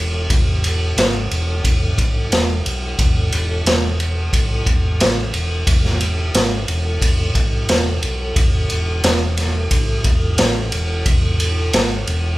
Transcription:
Already playing: fingered electric bass E1
0.30 fingered electric bass E1, kick, ride
0.64 ride
0.97 fingered electric bass G#1, snare, ride
1.31 fingered electric bass E1, ride
1.65 fingered electric bass E1, kick, ride
1.98 fingered electric bass B1, kick, ride
2.32 fingered electric bass E1, snare, ride
2.65 fingered electric bass B1, ride
2.99 fingered electric bass E1, kick, ride
3.32 fingered electric bass E1, ride
3.66 fingered electric bass E1, snare, ride
4.00 ride
4.33 fingered electric bass B1, kick, ride
4.66 fingered electric bass E1, kick, ride
5.00 fingered electric bass A1, snare, ride
5.34 fingered electric bass E1, ride
5.67 fingered electric bass E1, kick, ride
5.85 snare
6.01 ride
6.34 fingered electric bass G#1, snare, ride
6.68 fingered electric bass E1, ride
7.02 fingered electric bass E1, kick, ride
7.35 fingered electric bass B1, kick, ride
7.69 fingered electric bass E1, snare, ride
8.03 fingered electric bass B1, ride
8.36 fingered electric bass E1, kick, ride
8.70 fingered electric bass E1, ride
9.04 fingered electric bass E1, snare, ride
9.37 snare, ride
9.71 fingered electric bass B1, kick, ride
10.04 fingered electric bass E1, kick, ride
10.38 fingered electric bass A1, snare, ride
10.72 fingered electric bass E1, ride
11.06 fingered electric bass E1, kick, ride
11.40 ride
11.73 fingered electric bass G#1, snare, ride
12.07 fingered electric bass E1, ride

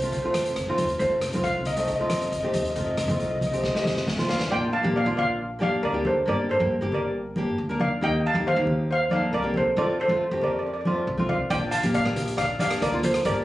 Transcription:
Already playing: upright bass C2
0.02 nylon-string guitar A3 C4 F4, closed hi-hat
0.07 steel pan C5
0.12 steel pan C5, kick, closed hi-hat
0.22 nylon-string guitar A3 C4 F4, steel pan C5
0.29 steel pan C5
0.34 upright bass F1, steel pan C5, cross-stick, closed hi-hat, high conga
0.44 steel pan C5, closed hi-hat
0.56 kick, cross-stick, closed hi-hat
0.67 upright bass F1, nylon-string guitar A3 C4 F4
0.77 upright bass D#2, closed hi-hat, high conga, low conga
0.89 closed hi-hat
0.99 upright bass F1, nylon-string guitar A3 C4 F4, steel pan C5, kick, closed hi-hat
1.21 upright bass F1, cross-stick, closed hi-hat
1.33 upright bass C2, nylon-string guitar A3 C4 F4, closed hi-hat, high conga
1.44 steel pan F5, kick, closed hi-hat
1.65 steel pan D#5, closed hi-hat, low conga
1.73 nylon-string guitar A3 C4, steel pan D#5, closed hi-hat
1.78 nylon-string guitar D#4, steel pan D#5
1.88 steel pan D#5, kick, closed hi-hat
1.96 nylon-string guitar A3, steel pan D#5
2.00 nylon-string guitar C4 F4, steel pan D#5
2.10 upright bass F1, steel pan D#5, cross-stick, closed hi-hat, high conga
2.17 steel pan D#5
2.21 steel pan D#5, closed hi-hat
2.32 steel pan D#5, kick, closed hi-hat
2.41 upright bass F1, nylon-string guitar A3 C4 G4, steel pan D#5
2.48 steel pan D#5
2.53 upright bass D#2, steel pan D#5, closed hi-hat, high conga, low conga
2.63 steel pan D#5, closed hi-hat
2.70 steel pan D#5
2.75 upright bass F1, nylon-string guitar A3 C4 F4, steel pan D#5, kick, closed hi-hat
2.86 steel pan D#5
2.95 upright bass F1, steel pan D#5, cross-stick, closed hi-hat
3.01 steel pan D#5
3.08 upright bass C2, nylon-string guitar A3 C4 F4, steel pan D#5, closed hi-hat, high conga, low conga
3.17 steel pan D#5, kick, closed hi-hat
3.24 steel pan D#5
3.31 steel pan D#5
3.37 steel pan D#5, high conga, low conga
3.42 closed hi-hat
3.47 steel pan D#5
3.52 nylon-string guitar A3 C4 G4, steel pan D#5, closed hi-hat
3.61 steel pan D#5, kick, snare
3.69 steel pan D#5
3.74 nylon-string guitar A3 C4 G4, steel pan D#5, snare
3.84 upright bass F1, steel pan D#5, snare, high conga
3.97 snare
4.07 kick, snare, high conga
4.17 upright bass F1, nylon-string guitar A3 C4 F4, snare, high conga
4.29 upright bass F2, steel pan D5 F5, snare, low conga
4.40 snare, low conga
4.50 upright bass A#1, nylon-string guitar A#3 D4 F4, steel pan D5 G5
4.73 steel pan F5 A5
4.83 upright bass A#2, nylon-string guitar A#3 D4 G4, high conga
4.96 steel pan D5 F5
5.05 upright bass A#1, nylon-string guitar A#3 D4 F4
5.17 steel pan D5 F5, low conga
5.59 nylon-string guitar A#3 D4 G4, steel pan D5, high conga
5.63 steel pan F5
5.83 upright bass D2, steel pan A#4 D5
5.92 nylon-string guitar A#3 D4 G4
6.05 steel pan A4 C5, high conga, low conga
6.26 upright bass G1, nylon-string guitar A#3 D4 G4, steel pan A#4 D5
6.49 steel pan A4 C5
6.59 upright bass G2, nylon-string guitar A#3 D4 G4, high conga
6.81 upright bass G1, nylon-string guitar A#3 D4 G4
6.92 steel pan A#4 D5, low conga
7.36 nylon-string guitar A#3 D4 G4, high conga
7.58 upright bass D2
7.69 nylon-string guitar A#3 D4 A#4
7.80 steel pan D5 F5, high conga, low conga
8.01 upright bass D#2, nylon-string guitar A#3 D#4 G4, steel pan D#5 G5
8.26 steel pan F5 A5
8.34 upright bass D#3, nylon-string guitar A#3 D#4 G4, high conga
8.47 steel pan C5 F5
8.55 upright bass D#2, nylon-string guitar A#3 D#4 G4
8.67 low conga
8.91 steel pan C5 F5
9.10 nylon-string guitar A#3 D#4 A4, steel pan D5 F5, high conga
9.33 upright bass C2, steel pan A#4 D5
9.42 nylon-string guitar A#3 D#4 G4
9.54 steel pan A4 C5, high conga, low conga
9.76 upright bass F2, nylon-string guitar A3 C4 F4, steel pan A4 D5
10.00 steel pan A4 C5
10.08 upright bass F3, nylon-string guitar A3 C4 F4, high conga
10.31 upright bass F2, nylon-string guitar A3 C4 G4
10.41 steel pan A#4 D5, low conga
10.52 steel pan D5
10.59 steel pan D5
10.66 steel pan D5
10.74 steel pan D5
10.81 steel pan D5
10.85 nylon-string guitar A3 C4 F4, steel pan D5, high conga
10.95 steel pan D5
11.07 upright bass C2
11.17 nylon-string guitar A3 C4 F4, high conga
11.29 steel pan D5 F5, high conga, low conga
11.50 upright bass A#1, nylon-string guitar A#3 D4 F4, steel pan D5 G5, kick, closed hi-hat
11.71 steel pan F5 A5, closed hi-hat
11.83 upright bass A#2, nylon-string guitar A#3 D4 G4, closed hi-hat, high conga
11.94 steel pan D5 F5, kick, closed hi-hat
12.05 upright bass A#1, nylon-string guitar A#3 D4 G4, cross-stick
12.16 closed hi-hat, low conga
12.27 closed hi-hat
12.37 steel pan D5 F5, kick, cross-stick, closed hi-hat
12.59 nylon-string guitar A#3 D4 G4, steel pan D5 F5, closed hi-hat, high conga
12.71 cross-stick, closed hi-hat
12.82 upright bass D2, steel pan A#4 D5, kick, closed hi-hat
12.91 nylon-string guitar A#3 D4 F4
13.03 steel pan A4 C5, closed hi-hat, high conga, low conga
13.14 cross-stick, closed hi-hat
13.25 upright bass G1, nylon-string guitar A#3 D4 G4, steel pan A#4 D5, kick, closed hi-hat

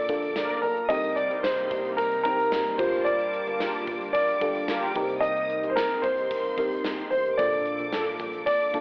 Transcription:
Already playing: fm electric piano A#2 A#3 D4 F4 A4, analog synth pad A#3 A4, grand piano D5, violin section D6
0.08 analog synth bass A#1, fm electric piano A#3 D4 F4 A4, kick, closed hi-hat
0.22 closed hi-hat
0.36 analog synth bass D2, analog polysynth D4 A#4 D5, snare, tambourine
0.49 closed hi-hat
0.61 analog synth bass B1, grand piano A#4, violin section A#5, open hi-hat
0.77 closed hi-hat
0.89 analog synth bass C2, analog synth pad C3 G3 A#3 D#4, fm electric piano C3 C4 D#4 G4 A#4, grand piano D#5, violin section D#6, kick, closed hi-hat
1.04 closed hi-hat
1.15 grand piano D5, violin section D6, closed hi-hat
1.31 analog synth bass C2, closed hi-hat
1.42 grand piano C5, violin section C6, snare, tambourine
1.58 closed hi-hat
1.71 analog synth bass C2, kick, closed hi-hat
1.85 closed hi-hat
1.96 grand piano A#4, violin section A#5, kick, closed hi-hat
2.12 closed hi-hat
2.23 analog synth bass C2, fm electric piano C4 D#4 G4 A#4, grand piano A#4, violin section A#5, kick, closed hi-hat
2.39 closed hi-hat
2.52 analog synth bass D#2, snare, tambourine
2.66 closed hi-hat
2.77 analog synth bass G1, fm electric piano G2 D4 F4 G4 A#4, analog synth pad G3 A#3 F4 A5, grand piano C5, violin section C6, kick, crash
2.93 closed hi-hat
3.04 grand piano D5, violin section D6, closed hi-hat
3.20 closed hi-hat
3.33 closed hi-hat
3.47 analog synth bass G1, closed hi-hat
3.60 analog polysynth F4 G4 A#4, snare, tambourine
3.74 closed hi-hat
3.87 analog synth bass G1, kick, closed hi-hat
4.01 closed hi-hat
4.12 grand piano D5, violin section D6, kick, closed hi-hat
4.28 closed hi-hat
4.41 analog synth bass G1, fm electric piano D4 F4 G4 A4, kick, closed hi-hat
4.55 closed hi-hat
4.68 analog synth bass G1, analog polysynth F4 G4 A#4, snare, tambourine
4.82 closed hi-hat
4.95 analog synth bass C2, fm electric piano C3 C4 D#4 G4 A#4, analog synth pad C3 A#3 D#4, kick, open hi-hat
5.09 closed hi-hat
5.20 grand piano D#5, violin section D#6, closed hi-hat
5.36 closed hi-hat
5.50 closed hi-hat
5.63 analog synth bass C2, closed hi-hat
5.68 grand piano C5, violin section C6
5.74 grand piano A#4, violin section A#5, snare, tambourine
5.90 closed hi-hat
6.01 analog synth bass C2, grand piano C5, violin section C6, kick, closed hi-hat
6.17 closed hi-hat
6.31 kick, closed hi-hat
6.44 closed hi-hat
6.57 analog synth bass C2, fm electric piano C4 D#4 G4 A#4, kick, closed hi-hat
6.71 closed hi-hat
6.84 analog synth bass C2, snare, tambourine
6.98 closed hi-hat
7.09 analog synth bass A1, grand piano C5, violin section C6, open hi-hat
7.25 closed hi-hat
7.37 analog synth bass A#1, fm electric piano A#2 A#3 D4 F4 A4, analog synth pad A4, grand piano D5, violin section D6, kick, closed hi-hat
7.52 closed hi-hat
7.66 closed hi-hat
7.79 analog synth bass A#1, closed hi-hat
7.92 analog polysynth D4 F4 A4, snare, tambourine
8.06 closed hi-hat
8.19 analog synth bass A#1, kick, closed hi-hat
8.33 closed hi-hat
8.44 grand piano D5, violin section D6, kick, closed hi-hat
8.60 closed hi-hat
8.73 analog synth bass A#1, fm electric piano A#3 D4 F4 A4, kick, closed hi-hat

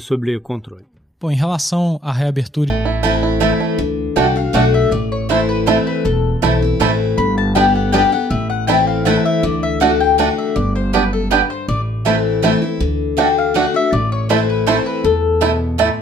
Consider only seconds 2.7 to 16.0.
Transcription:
Already playing: upright bass A1, steel-string acoustic guitar A2, five-string banjo A3, resonator guitar played with a steel bar A4
2.85 five-string banjo E4
3.03 steel-string acoustic guitar E3 A3 C4 E4, mandolin A3 E4 C5 A5, five-string banjo A3
3.23 five-string banjo E4
3.40 steel-string acoustic guitar E3 A3 C4 E4, mandolin A3 E4 C5 A5, five-string banjo E4
3.60 five-string banjo A3
3.78 upright bass D2, steel-string acoustic guitar D3
4.16 upright bass C2, steel-string acoustic guitar D3 A3 D4 F#4, mandolin A3 F#4 D5 F#5 G5, five-string banjo A3 D4 F#4
4.36 steel-string acoustic guitar D4 F#4, mandolin F5
4.53 upright bass B1, steel-string acoustic guitar D3 A3 D4 F#4, mandolin A3 F#4 D5 F#5, five-string banjo A3 D4 F#4
4.74 mandolin E5
4.91 upright bass A1, steel-string acoustic guitar A2, mandolin D5
5.12 mandolin C#5
5.29 steel-string acoustic guitar E3 A3 C4 E4, mandolin A3 E4 C5 A5, five-string banjo A3 E4
5.49 mandolin B4
5.66 steel-string acoustic guitar E3 A3 C4 E4, mandolin A3 E4 C5 A5, five-string banjo A3 E4
5.87 mandolin B4
6.05 upright bass E1, steel-string acoustic guitar E2, mandolin A4
6.42 upright bass B1, steel-string acoustic guitar E3 A3 C4 E4, mandolin A3 E4 C5 A5, five-string banjo A3 E4
6.62 steel-string acoustic guitar C4 E4
6.80 upright bass A1, steel-string acoustic guitar E3 A3 C4 E4, mandolin A3 E4 C5 A5, five-string banjo A3 E4
7.18 upright bass G1, steel-string acoustic guitar G2, mandolin B5
7.38 mandolin A5
7.55 steel-string acoustic guitar D3 G3 B3 G4, mandolin B3 G4 D5 G5, five-string banjo B3 D4 G4
7.75 mandolin F#5
7.92 steel-string acoustic guitar D3 G3 B3 G4, mandolin B3 G4 D5 G5, five-string banjo B3 D4 G4
8.12 steel-string acoustic guitar B3 G4, mandolin F#5
8.30 upright bass A1, steel-string acoustic guitar A2, mandolin E5
8.50 mandolin F#5
8.67 steel-string acoustic guitar E3 A3 C4 E4, mandolin A3 E4 C5 G5 A5, five-string banjo A3 E4
8.87 mandolin F5
9.05 steel-string acoustic guitar E3 A3 C4 E4, mandolin A3 E4 C5 F#5 A5, five-string banjo A3 E4
9.25 mandolin E5
9.43 upright bass D2, steel-string acoustic guitar D3, mandolin D5
9.63 mandolin E5
9.80 steel-string acoustic guitar D3 A3 D4 F#4, mandolin A3 F#4 D5 F#5, five-string banjo A3 D4 F#4
10.00 mandolin G5
10.18 steel-string acoustic guitar D3 A3 D4 F#4, mandolin A3 F#4 D5 F#5, five-string banjo A3 D4 F#4
10.38 mandolin E5
10.56 upright bass G1, steel-string acoustic guitar G2, mandolin D5
10.75 mandolin C5
10.93 steel-string acoustic guitar F#2, mandolin B3 G4 B4 D5 G5, five-string banjo B3 D4 G4
11.13 mandolin A4
11.31 steel-string acoustic guitar G2, mandolin B3 G4 B4 D5 G5, five-string banjo B3 D4 G4
11.50 mandolin C5
11.68 upright bass A1, steel-string acoustic guitar A2, mandolin D5
12.05 steel-string acoustic guitar E3 A3 C4 E4, mandolin A3 E4 C5 A5, five-string banjo A3 E4
12.42 steel-string acoustic guitar E3 A3 C4 E4, mandolin A3 E4 C5 A5, five-string banjo A3 E4
12.62 steel-string acoustic guitar C4 E4
12.80 upright bass D2, steel-string acoustic guitar D3
13.17 steel-string acoustic guitar D3 A3 D4 F#4, mandolin A3 F#4 D5 F#5 G5, five-string banjo A3 D4 F#4
13.38 mandolin F5
13.54 steel-string acoustic guitar D3 A3 D4 F#4, mandolin A3 F#4 D5 F#5, five-string banjo A3 D4 F#4
13.74 steel-string acoustic guitar D4 F#4, mandolin E5
13.93 upright bass A1, steel-string acoustic guitar A2, mandolin D5
14.12 mandolin C#5
14.29 steel-string acoustic guitar E3 A3 C4 E4, mandolin A3 E4 C5 A5, five-string banjo A3 E4
14.50 mandolin B4
14.67 steel-string acoustic guitar E3 A3 C4 E4, mandolin A3 E4 C5 A5, five-string banjo A3 E4
14.86 mandolin B4
15.04 upright bass E2, steel-string acoustic guitar E2, mandolin A4
15.41 steel-string acoustic guitar B2, mandolin A3 E4 C5 A5, five-string banjo A3 E4
15.78 steel-string acoustic guitar A2, mandolin A3 E4 C5 A5, five-string banjo A3 E4

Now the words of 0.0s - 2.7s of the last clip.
sob controle? Bom, em relação à reabertura